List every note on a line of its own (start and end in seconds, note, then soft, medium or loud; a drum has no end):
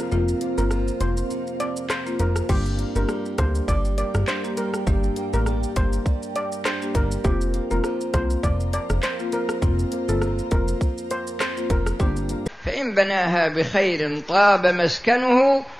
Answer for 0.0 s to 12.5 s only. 0.00 0.10 F2 medium
0.00 1.29 C3 medium
0.00 0.70 F3 medium
0.00 0.41 A#3 medium
0.00 1.59 C4 medium
0.00 2.45 C4 medium
0.00 2.45 F4 medium
0.00 2.45 A#4 medium
0.00 2.45 F5 medium
0.12 0.34 F1 loud
0.12 2.49 F2 medium
0.12 0.30 A#3 medium
0.12 0.30 C4 medium
0.12 0.30 F4 loud
0.12 shaker medium
0.28 shaker medium
0.41 1.00 A#3 medium
0.41 closed hi-hat medium
0.41 shaker medium
0.58 0.91 G1 medium
0.58 0.73 A#3 medium
0.58 0.73 C4 medium
0.58 0.73 F4 medium
0.58 0.66 A#4 medium
0.58 shaker medium
0.71 2.18 F3 medium
0.71 cross-stick medium
0.71 shaker medium
0.88 shaker medium
1.01 1.23 F1 medium
1.01 1.19 A#3 medium
1.01 1.19 C4 medium
1.01 1.19 F4 medium
1.01 1.11 C5 medium
1.01 closed hi-hat medium
1.01 shaker medium
1.17 shaker medium
1.30 2.56 C3 medium
1.30 shaker medium
1.47 shaker medium
1.60 2.50 C4 medium
1.60 1.70 D5 medium
1.60 closed hi-hat medium
1.60 shaker medium
1.77 shaker medium
1.90 2.79 A#3 medium
1.90 2.00 C5 medium
1.90 cross-stick loud
1.90 clap loud
1.90 shaker medium
2.06 2.21 A#3 medium
2.06 2.22 C4 medium
2.06 2.22 F4 medium
2.06 shaker medium
2.19 2.42 F1 medium
2.19 2.56 F3 medium
2.19 2.30 A#4 medium
2.19 closed hi-hat medium
2.19 shaker medium
2.36 cross-stick medium
2.36 shaker medium
2.49 2.85 G1 loud
2.49 4.86 G2 medium
2.49 2.67 A#3 medium
2.49 7.21 D4 medium
2.49 2.67 D4 medium
2.49 4.26 D4 medium
2.49 7.21 G4 medium
2.49 2.60 G4 medium
2.49 2.68 G4 loud
2.49 12.48 A#4 medium
2.49 7.21 G5 medium
2.49 kick loud
2.49 crash loud
2.49 shaker medium
2.66 shaker medium
2.79 3.38 A#3 medium
2.79 closed hi-hat medium
2.79 shaker soft
2.95 3.06 G1 medium
2.95 3.10 A#3 medium
2.95 3.11 D4 medium
2.95 3.11 G4 medium
2.95 3.04 A#4 medium
2.95 shaker medium
3.09 3.67 G3 medium
3.09 cross-stick medium
3.09 shaker medium
3.26 shaker medium
3.38 3.61 D2 loud
3.38 3.56 A#3 medium
3.38 3.97 A#3 medium
3.38 3.57 D4 medium
3.38 3.57 G4 medium
3.38 3.49 C5 medium
3.38 kick loud
3.38 cross-stick loud
3.38 closed hi-hat medium
3.38 shaker medium
3.55 shaker medium
3.68 4.04 G1 loud
3.68 4.56 G3 medium
3.68 3.78 D5 medium
3.68 kick medium
3.68 shaker medium
3.85 shaker medium
3.98 5.16 A#3 medium
3.98 4.08 D5 medium
3.98 closed hi-hat medium
3.98 shaker medium
4.14 4.24 G1 loud
4.14 cross-stick loud
4.14 shaker medium
4.27 4.86 D4 medium
4.27 4.38 C5 medium
4.27 clap loud
4.27 shaker medium
4.44 4.59 A#3 medium
4.44 4.59 D4 medium
4.44 4.59 G4 medium
4.44 shaker medium
4.57 5.45 G3 medium
4.57 4.68 A#4 medium
4.57 closed hi-hat medium
4.57 shaker medium
4.74 cross-stick medium
4.74 shaker medium
4.87 5.10 G1 loud
4.87 7.24 G2 medium
4.87 5.05 A#3 medium
4.87 5.05 D4 medium
4.87 6.64 D4 medium
4.87 5.05 G4 loud
4.87 kick loud
4.87 shaker medium
5.04 shaker medium
5.16 5.75 A#3 medium
5.16 closed hi-hat medium
5.16 shaker medium
5.33 5.66 A1 medium
5.33 5.48 A#3 medium
5.33 5.48 D4 medium
5.33 5.48 G4 medium
5.33 5.42 A#4 medium
5.33 shaker medium
5.46 6.04 G3 medium
5.46 cross-stick medium
5.46 shaker medium
5.63 shaker medium
5.76 5.99 G1 loud
5.76 6.35 A#3 medium
5.76 5.94 A#3 medium
5.76 5.94 D4 medium
5.76 5.94 G4 medium
5.76 5.87 C5 medium
5.76 kick loud
5.76 closed hi-hat medium
5.76 shaker medium
5.93 shaker medium
6.06 6.94 G3 medium
6.06 kick medium
6.06 shaker medium
6.23 shaker medium
6.35 7.54 A#3 medium
6.35 6.46 D5 medium
6.35 closed hi-hat medium
6.35 shaker medium
6.52 shaker medium
6.65 7.25 D4 medium
6.65 6.75 C5 medium
6.65 cross-stick loud
6.65 clap loud
6.65 shaker medium
6.82 6.97 A#3 medium
6.82 6.97 D4 medium
6.82 6.97 G4 medium
6.82 shaker medium
6.95 7.18 G1 medium
6.95 7.31 G3 medium
6.95 7.05 A#4 medium
6.95 kick loud
6.95 closed hi-hat medium
6.95 shaker medium
7.11 shaker medium
7.24 7.60 F1 loud
7.24 9.61 F2 medium
7.24 7.43 A#3 medium
7.24 7.43 C4 medium
7.24 9.02 C4 medium
7.24 11.96 F4 medium
7.24 7.43 F4 loud
7.24 7.35 G4 medium
7.24 11.96 C5 medium
7.24 11.96 A#5 loud
7.24 kick loud
7.24 shaker medium
7.41 shaker medium
7.54 8.13 A#3 medium
7.54 closed hi-hat medium
7.54 shaker medium
7.71 7.81 F1 medium
7.71 7.86 A#3 medium
7.71 7.86 C4 medium
7.71 7.86 F4 medium
7.71 7.79 A#4 medium
7.71 shaker medium
7.84 8.42 F3 medium
7.84 cross-stick medium
7.84 shaker medium
8.01 shaker medium
8.14 8.37 C2 loud
8.14 8.32 A#3 medium
8.14 8.73 A#3 medium
8.14 8.32 C4 medium
8.14 8.32 F4 medium
8.14 8.24 C5 medium
8.14 kick loud
8.14 cross-stick loud
8.14 closed hi-hat medium
8.14 shaker medium
8.30 shaker medium
8.43 8.79 F1 loud
8.43 9.31 F3 medium
8.43 8.54 D5 medium
8.43 kick loud
8.43 shaker medium
8.60 shaker medium
8.73 9.91 A#3 medium
8.73 8.84 D5 medium
8.73 closed hi-hat medium
8.73 shaker medium
8.90 9.00 F1 medium
8.90 cross-stick loud
8.90 shaker medium
9.03 9.62 C4 medium
9.03 9.13 C5 medium
9.03 clap loud
9.03 shaker medium
9.19 9.34 A#3 medium
9.19 9.34 C4 medium
9.19 9.35 F4 medium
9.19 shaker medium
9.32 10.20 F3 medium
9.32 9.43 A#4 medium
9.32 closed hi-hat medium
9.32 shaker medium
9.49 cross-stick loud
9.49 shaker medium
9.62 9.85 F1 loud
9.62 11.99 F2 medium
9.62 9.80 A#3 loud
9.62 9.80 C4 medium
9.62 11.39 C4 medium
9.62 9.80 F4 loud
9.62 kick loud
9.62 shaker medium
9.79 shaker medium
9.92 10.51 A#3 medium
9.92 closed hi-hat medium
9.92 shaker soft
10.08 10.41 G1 medium
10.08 10.23 A#3 medium
10.08 10.23 C4 medium
10.08 10.24 F4 medium
10.08 10.17 A4 medium
10.08 shaker medium
10.22 10.80 F3 medium
10.22 cross-stick medium
10.22 shaker medium
10.39 shaker medium
10.51 10.74 F1 medium
10.51 10.69 A#3 medium
10.51 11.10 A#3 medium
10.51 10.70 C4 medium
10.51 10.70 F4 medium
10.51 10.62 A#4 medium
10.51 kick loud
10.51 closed hi-hat medium
10.51 shaker medium
10.68 shaker medium
10.81 11.69 F3 medium
10.81 kick medium
10.81 shaker medium
10.98 shaker medium
11.11 12.29 A#3 medium
11.11 11.21 C5 medium
11.11 closed hi-hat medium
11.11 shaker medium
11.27 shaker medium
11.40 12.00 C4 medium
11.40 11.51 C5 medium
11.40 cross-stick loud
11.40 clap loud
11.40 shaker medium
11.57 11.72 A#3 medium
11.57 11.72 C4 medium
11.57 11.72 F4 medium
11.57 shaker medium
11.70 11.93 F1 medium
11.70 12.06 F3 medium
11.70 11.81 A#4 medium
11.70 kick loud
11.70 closed hi-hat medium
11.70 shaker medium
11.86 cross-stick loud
11.86 shaker medium
11.99 12.35 G1 loud
11.99 12.48 G2 medium
11.99 12.18 A#3 medium
11.99 12.18 D4 medium
11.99 12.48 D4 medium
11.99 12.48 G4 medium
11.99 12.18 G4 loud
11.99 12.10 G4 medium
11.99 12.48 D5 medium
11.99 12.48 A#5 medium
11.99 kick loud
11.99 shaker medium
12.16 shaker medium
12.29 12.48 A#3 medium
12.29 closed hi-hat medium
12.29 shaker medium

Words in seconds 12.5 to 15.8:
فإن بناها بخير طاب مسكنه